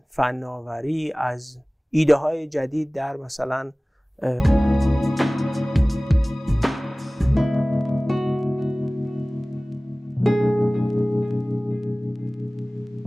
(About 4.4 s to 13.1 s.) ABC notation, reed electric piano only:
X:1
M:4/4
L:1/8
Q:"Swing 16ths" 1/4=83
K:C#m
V:1 name="Reed electric piano"
[C,G,B,DE]8 | [C,G,B,Ed]8 | [B,,F,A,CDG]8 |]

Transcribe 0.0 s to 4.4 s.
فناوری از ایده های جدید در مثلا